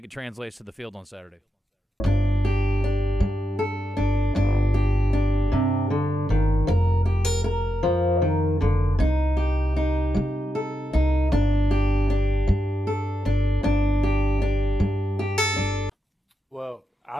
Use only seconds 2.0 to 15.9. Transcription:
<<
  \new Staff \with { instrumentName = "Steel-string acoustic guitar" } { \time 6/8 \key g \minor \tempo 4. = 52 << { <d' g'>8 g'8 d'4 a'8 d'8 | d'8 g'8 d'2 | bes'8 g'16 bes'16 bes'2 | ees'8 g'8 ees'4 a'8 ees'8 |
d'8 g'8 d'4 a'8 d'8 | d'8 g'8 d'4 g'16 a'16 d'8 | } \\ { g,4 r8 g4 r8 | g,4 r8 c8 d8 ees8 | f4 r8 f8 ees8 d8 | c4 r8 g4 r8 |
g,4 r8 g4 r8 | g,4 r8 g4 r8 | } >> }
  \new Staff \with { instrumentName = "Upright bass" } { \clef bass \time 6/8 \key g \minor g,,4. g,4 g,,8 | g,,4. g,4 g,,8 | f,,4. f,4 f,,8 | c,4. c4 c,8 |
g,,4. g,4 g,,8 | g,,4. g,4 g,,8 | }
>>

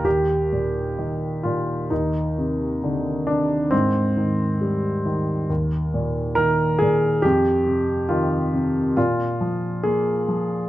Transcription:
<<
  \new Staff \with { instrumentName = "Grand piano" } { \time 4/4 \key ees \major \tempo 4 = 67 g'4. f'8 ees'4 r8 d'8 | c'2 r4 bes'8 aes'8 | g'4 f'4 f'4 aes'4 | }
  \new Staff \with { instrumentName = "Grand piano" } { \clef bass \time 4/4 \key ees \major ees,8 bes,8 ees8 bes,8 ees,8 c8 d8 c8 | aes,8 ees8 g8 ees8 ees,8 bes,8 ees8 bes,8 | f,8 c8 ees8 c8 bes,8 f8 bes8 f8 | }
>>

